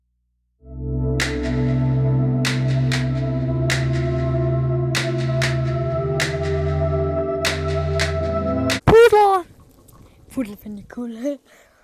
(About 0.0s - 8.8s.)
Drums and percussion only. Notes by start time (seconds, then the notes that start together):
1.21 clap
2.46 clap
2.93 clap
3.71 clap
4.96 clap
5.43 clap
6.21 clap
7.46 clap
8.00 clap
8.71 clap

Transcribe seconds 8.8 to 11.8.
Pudel. Pudel finde ich cool.